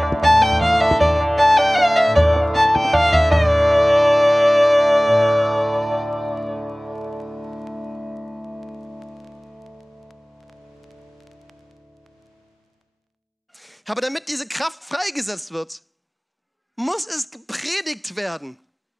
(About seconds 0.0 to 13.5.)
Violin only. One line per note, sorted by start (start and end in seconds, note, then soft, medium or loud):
0.24 0.44 A5 loud
0.42 0.61 G5 loud
0.61 0.82 F5 loud
0.80 0.99 E5 medium
1.00 1.18 D5 medium
1.39 1.59 A5 loud
1.57 1.78 G5 loud
1.76 1.98 F5 loud
1.97 2.15 E5 medium
2.15 2.34 D5 medium
2.55 2.69 A5 loud
2.69 2.76 A5 medium
2.75 2.89 G5 medium
2.89 2.96 G5 medium
2.94 3.15 F5 loud
3.13 3.31 E5 loud
3.32 5.99 D5 medium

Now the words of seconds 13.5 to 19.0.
Aber damit diese Kraft freigesetzt wird, muss es gepredigt werden.